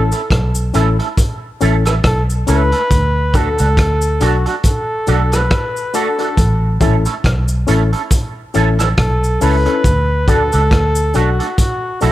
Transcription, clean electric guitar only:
0.12 A3 C#4 E4 A4
0.74 A3 C#4 E4 A4
0.99 A3 C#4 E4 A4
1.61 A3 C#4 E4 A4
1.86 A3 C#4 E4 A4
2.47 A3 C#4 E4 A4
2.72 A3 C#4 E4 A4
3.34 A3 D4 F#4 A4
3.59 A3 D4 F#4 A4
4.21 A3 D4 F#4 A4
4.46 A3 D4 F#4 A4
5.07 A3 D4 F#4 A4
5.32 A3 D4 F#4 A4
5.94 A3 D4 F#4 A4
6.19 A3 D4 F#4 A4
6.81 A3 C#4 E4 A4
7.06 A3 C#4 E4 A4
7.67 A3 C#4 E4 A4
7.93 A3 C#4 E4 A4
8.54 A3 C#4 E4 A4
8.79 A3 C#4 E4 A4
9.41 A3 C#4 E4 A4
9.66 A3 C#4 E4 A4
10.27 A3 D4 F#4 A4
10.53 A3 D4 F#4 A4
11.14 A3 D4 F#4 A4
11.39 A3 D4 F#4 A4
12.01 A3 D4 F#4 A4

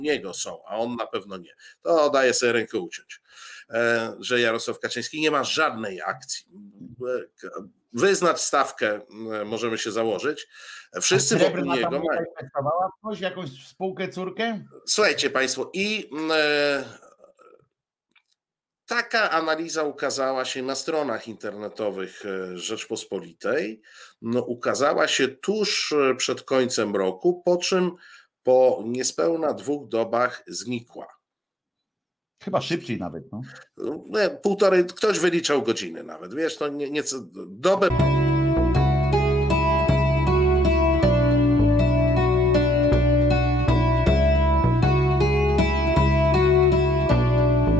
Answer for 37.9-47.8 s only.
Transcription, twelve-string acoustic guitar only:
37.99 E4
38.75 F#4
39.13 G#4
39.50 E4
39.88 E4
40.27 F#4
40.65 E4
41.03 D4
41.79 E4
42.16 F#4
42.54 D4
42.93 D4
43.30 F#4
43.68 E4
44.06 E4
44.82 F#4
45.20 G#4
45.58 E4
45.96 E4
46.34 F#4
46.72 E4
47.09 D4

